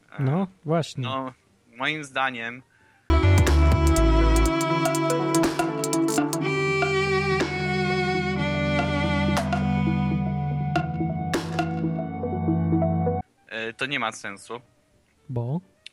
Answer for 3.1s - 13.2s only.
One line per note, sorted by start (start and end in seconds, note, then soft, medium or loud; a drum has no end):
3.10 6.38 D3 medium
3.10 6.38 C#4 medium
3.10 3.24 E4 loud
3.10 6.38 E4 medium
3.10 6.38 F#4 medium
3.10 3.21 E5 loud
3.23 3.40 F#2 loud
3.23 3.49 D4 loud
3.38 3.42 B4 loud
3.38 kick loud
3.38 closed hi-hat medium
3.47 3.91 D2 loud
3.47 5.93 E4 loud
3.47 3.60 F#4 medium
3.47 snare loud
3.47 closed hi-hat medium
3.62 3.70 E4 loud
3.72 kick loud
3.87 3.92 E4 loud
3.87 closed hi-hat medium
3.96 4.46 A1 medium
3.96 4.09 E5 loud
3.96 closed hi-hat medium
4.21 4.29 B4 loud
4.36 4.44 F#4 medium
4.36 closed hi-hat medium
4.46 4.58 E4 loud
4.46 closed hi-hat medium
4.61 closed hi-hat soft
4.70 4.78 E4 loud
4.85 4.93 E5 loud
4.85 cross-stick medium
4.85 closed hi-hat medium
4.95 closed hi-hat medium
5.10 5.15 B4 loud
5.10 closed hi-hat soft
5.19 5.32 F#4 medium
5.35 5.42 E4 loud
5.35 closed hi-hat medium
5.44 cross-stick medium
5.44 snare loud
5.44 closed hi-hat medium
5.59 5.64 E4 loud
5.59 cross-stick medium
5.59 closed hi-hat soft
5.69 5.83 A4 medium
5.84 closed hi-hat medium
5.93 6.06 E4 medium
5.93 closed hi-hat medium
6.08 6.13 A4 medium
6.08 closed hi-hat soft
6.10 closed hi-hat soft
6.12 closed hi-hat soft
6.14 closed hi-hat soft
6.16 6.25 D4 loud
6.16 cross-stick soft
6.16 closed hi-hat soft
6.33 6.38 E4 medium
6.33 closed hi-hat medium
6.42 10.32 E2 medium
6.42 10.32 D3 medium
6.42 10.32 G3 medium
6.42 6.55 E4 loud
6.42 7.42 G4 loud
6.42 13.21 F#5 medium
6.67 6.74 E4 medium
6.82 6.90 E5 medium
6.82 cross-stick soft
7.07 7.11 B4 medium
7.31 7.39 E4 loud
7.41 8.38 F#4 loud
7.41 snare loud
7.56 7.61 E4 medium
7.65 7.78 E5 loud
7.90 7.97 B4 loud
8.05 8.13 G4 medium
8.14 8.27 E4 loud
8.39 9.39 D4 medium
8.39 8.47 E4 loud
8.54 8.62 E5 medium
8.79 8.83 B4 loud
8.79 cross-stick soft
8.88 9.01 G4 medium
9.03 9.11 E4 loud
9.28 9.33 E4 loud
9.37 10.11 B3 medium
9.37 9.50 E5 loud
9.37 cross-stick soft
9.37 snare loud
9.53 cross-stick medium
9.62 9.70 B4 loud
9.77 9.85 G4 medium
9.87 9.99 E4 medium
10.11 10.19 E4 loud
10.26 10.34 E5 loud
10.36 13.21 F#2 medium
10.36 13.21 E3 medium
10.36 13.21 A3 medium
10.51 10.56 B4 medium
10.60 10.73 F#4 medium
10.76 10.83 E4 loud
10.76 cross-stick soft
11.00 11.05 E4 loud
11.10 11.22 E5 loud
11.34 11.42 B4 loud
11.34 snare loud
11.49 11.57 F#4 medium
11.59 11.71 E4 loud
11.59 cross-stick medium
11.83 11.91 E4 loud
11.98 12.06 E5 loud
12.23 12.28 B4 medium
12.32 12.45 F#4 medium
12.48 12.55 E4 medium
12.72 12.77 E4 loud
12.82 12.94 E5 loud
13.06 13.14 B4 loud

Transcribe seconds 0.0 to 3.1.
E, no, właśnie. No, moim zdaniem